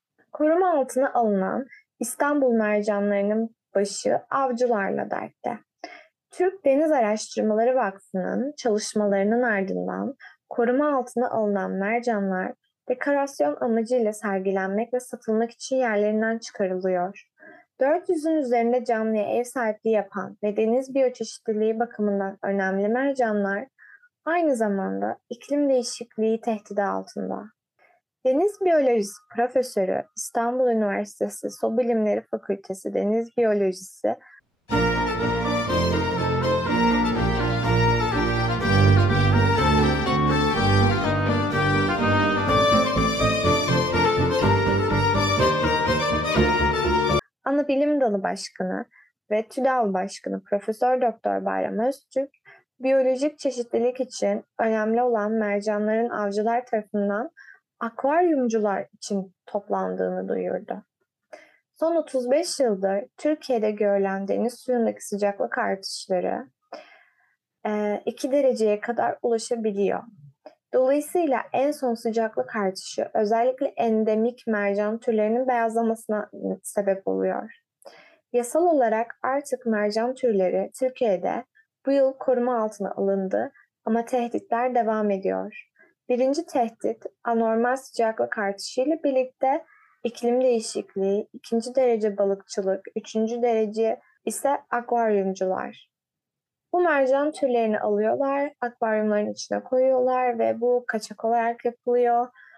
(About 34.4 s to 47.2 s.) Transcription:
34.71 double bass section A#1, cello section A#2, harpsichord A#2 A#3 D4 F4, viola section D4, oboe A#4, violin section A#4 A#5
34.96 viola section D4
35.08 violin section A4 A5, oboe A4
35.20 double bass section A#1, cello section A#2, harpsichord A#2, viola section D4, oboe A#4, violin section A#4 A#5
35.45 viola section D4, oboe D5, violin section D5 D6
35.69 double bass section F1, cello section F2, harpsichord F2 A3 D#4 F4, viola section D#4, oboe C5, violin section C5 C6
35.93 viola section D#4, oboe A#4, violin section A#4 A#5
36.17 double bass section F1, harpsichord F2, cello section F2, viola section D#4, oboe A4, violin section A4 A5
36.43 viola section D#4, oboe C5, violin section C5 C6
36.66 double bass section A#1, harpsichord A#2, cello section A#2, viola section D4, oboe A#4, violin section A#4 A#5
36.91 viola section D4
37.04 oboe A4, violin section A4 A5
37.14 double bass section A#1, harpsichord A#2, cello section A#2, viola section D4, oboe G4, violin section G4 G5
37.40 viola section D4, violin section F4 F5, oboe F4
37.64 double bass section A#1, harpsichord A#2 A#3 D4 F4, cello section A#2, viola section D4, violin section A#4 A#5, oboe A#4
37.88 viola section D4
38.01 oboe A4, violin section A4 A5
38.12 double bass section A#1, harpsichord A#2, cello section A#2, viola section D4, oboe G4, violin section G4 G5
38.38 viola section D4
38.48 oboe F4, violin section F4 F5
38.60 double bass section G1, harpsichord G2 A#3 D4 G4, cello section G2, viola section A#3, violin section G4 G5, oboe G4
38.85 viola section A#3
38.96 violin section F4 F5, oboe F4
39.09 double bass section G1, cello section G2, harpsichord G2, viola section A#3, oboe G4, violin section G4 G5
39.33 viola section A#3, violin section A#4 A#5, oboe A#4
39.57 harpsichord D2 C4 D4 F#4, cello section D2, double bass section D2, viola section C4, violin section A4 A5, oboe A4
39.81 viola section C4, violin section G4 G5, oboe G4
40.05 double bass section D2, cello section D2, harpsichord D2, viola section C4, violin section F#4 F#5, oboe F#4
40.29 viola section C4, violin section A4 A5, oboe A4
40.53 double bass section G1, harpsichord G2, cello section G2, viola section A#3, violin section G4 G5, oboe G4
40.79 viola section A#3
40.90 violin section F4 F5, oboe F4
41.02 double bass section G1, harpsichord G2, cello section G2, viola section A#3, violin section D#4 D#5, oboe D#4
41.26 viola section A#3, violin section D4 D5, oboe D4
41.51 double bass section G1, harpsichord G2 A#3 D4 G4, cello section G2, viola section A#3, violin section G4 G5, oboe G4
41.75 viola section A#3
41.87 violin section F4 F5, oboe F4
41.98 double bass section G1, harpsichord G2, cello section G2, viola section A#3, violin section D#4 D#5, oboe D#4
42.23 viola section A#3
42.36 violin section D4 D5, oboe D4
42.47 double bass section A1, harpsichord A2 A3 D#4 C5, cello section A2, viola section C4, oboe D5, violin section D5 D6
42.72 double bass section A1, harpsichord A2, cello section A2, viola section C4
42.85 violin section C5 C6, oboe C5
42.96 double bass section A1, harpsichord A2, cello section A2, viola section C4, violin section D5 D6, oboe D5
43.19 double bass section A1, harpsichord A2, cello section A2, viola section C4, oboe D#5, violin section D#5 D#6
43.44 double bass section F1, harpsichord F2 A3 D4 A4, cello section F2, viola section D4, oboe D5, violin section D5 D6
43.68 double bass section F1, cello section F2, harpsichord F2, viola section D4, oboe C5, violin section C5 C6
43.92 double bass section F1, cello section F2, harpsichord F2, viola section D4, oboe A#4, violin section A#4 A#5
44.05 oboe A4, violin section A4 A5
44.16 double bass section F1, cello section F2, harpsichord F2, viola section D4
44.30 oboe C5, violin section C5 C6
44.41 double bass section G1, cello section G2, harpsichord G2 A#3 D4 G4, viola section D4, oboe A#4, violin section A#4 A#5
44.66 double bass section G1, cello section G2, harpsichord G2, viola section D4
44.79 oboe A4, violin section A4 A5
44.90 double bass section G1, cello section G2, harpsichord G2, viola section D4, oboe A#4, violin section A#4 A#5
45.14 double bass section G1, cello section G2, harpsichord G2, viola section D4, oboe D5, violin section D5 D6
45.38 cello section D#2, harpsichord D#2 D#4 G4, double bass section D#2, viola section D#4, oboe C5, violin section C5 C6
45.62 cello section D#2, harpsichord D#2, double bass section D#2, viola section D#4, violin section A#4 A#5, oboe A#4
45.87 cello section D#2, double bass section D#2, harpsichord D#2, viola section D#4, violin section C5 C6, oboe C5
45.99 violin section D5 D6, oboe D5
46.11 cello section D#2, harpsichord D#2, double bass section D#2, viola section D#4
46.23 violin section D#5 D#6, oboe D#5
46.35 cello section D2, double bass section D2, harpsichord D2 A#3 F4, viola section F4, violin section A#4 A#5, oboe A#4
46.60 double bass section D2, cello section D2, harpsichord D2, viola section F4
46.73 violin section A4 A5, oboe A4
46.84 double bass section D2, cello section D2, harpsichord D2, viola section F4, oboe A#4, violin section A#4 A#5
47.08 harpsichord D2, cello section D2, double bass section D2, viola section F4, oboe D5, violin section D5 D6

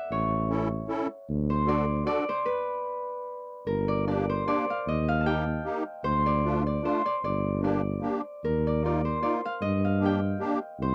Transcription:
Already playing: harp B4 D5 E5 F#5
0.11 tuba A1, harp C#5
0.49 accordion C#4 E4 A4
0.88 accordion C#4 E4 A4
1.29 tuba D2
1.50 harp C5
1.65 accordion D4 F#4 A4, harp D5
2.05 accordion D4 F#4 A4, harp D5
2.29 harp C5
2.45 harp B4
3.67 tuba G1, harp A#4
3.88 harp D5
4.06 accordion A#3 D4 G4, harp D5
4.29 harp C5
4.46 accordion A#3 D4 G4, harp D5
4.70 harp F5
4.87 tuba D#2, harp D#5
5.08 harp F5
5.21 harp A5
5.25 accordion A#3 D#4 G4, harp G5
5.64 accordion A#3 D#4 G4
6.04 tuba D2, harp C5
6.26 harp D5
6.45 accordion A3 D4 F4
6.66 harp D5
6.83 accordion A3 D4 F4, harp C5
7.06 harp D5
7.24 tuba G1, harp D5
7.61 accordion A#3 D4 G4, harp D5
8.01 accordion A#3 D4 G4
8.44 tuba D#2, harp A#4
8.67 harp D5
8.82 accordion A#3 D#4 F4, harp D5
9.05 harp C5
9.21 accordion A#3 D#4 F4, harp D5
9.45 harp F5
9.61 tuba G2, harp D#5
9.85 harp F5
10.00 accordion A#3 D4 G4
10.06 harp G5
10.39 accordion A#3 D4 G4
10.80 tuba C2, harp C5

